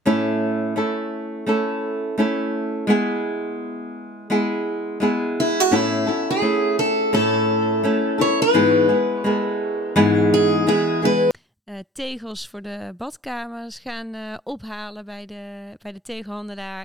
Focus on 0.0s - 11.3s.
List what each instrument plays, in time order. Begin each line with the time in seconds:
0.06 nylon-string guitar A2 A3 C#4 E4 A4
0.76 nylon-string guitar A3 C#4 E4 A4
1.47 nylon-string guitar A3 C#4 E4 A4
2.18 nylon-string guitar A3 C#4 E4 A4
2.87 nylon-string guitar G#3 B3 E4 G#4
4.30 nylon-string guitar G#3 B3 E4 G#4
5.00 nylon-string guitar G#3 B3 E4 G#4
5.40 steel-string acoustic guitar E4
5.60 steel-string acoustic guitar F#4
5.71 nylon-string guitar A2 A3 C#4 E4 A4, steel-string acoustic guitar E4
6.07 nylon-string guitar C#4 E4 A4
6.31 steel-string acoustic guitar G#4
6.42 nylon-string guitar A3 C#4 E4
6.79 steel-string acoustic guitar A4
7.13 nylon-string guitar A2 A3 C#4 E4 A4, steel-string acoustic guitar A4
7.83 nylon-string guitar A3 C#4 E4 A4
8.18 nylon-string guitar C#4 E4 A4, steel-string acoustic guitar C#5
8.42 steel-string acoustic guitar B4
8.54 nylon-string guitar G#2 E3 G#3 B3 E4 G#4
8.89 nylon-string guitar G#3 B3 E4 G#4
9.24 nylon-string guitar G#3 B3 E4 G#4
9.34 steel-string acoustic guitar A4
9.96 nylon-string guitar G#2 E3 G#3 B3 E4 G#4
10.34 steel-string acoustic guitar G#4
10.67 nylon-string guitar G#3 B3 E4 G#4, steel-string acoustic guitar G#4
11.02 nylon-string guitar G#3 B3 E4 G#4, steel-string acoustic guitar B4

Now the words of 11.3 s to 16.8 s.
eh, tegels voor de badkamers gaan eh, ophalen bij de, bij de tegelhandelaar.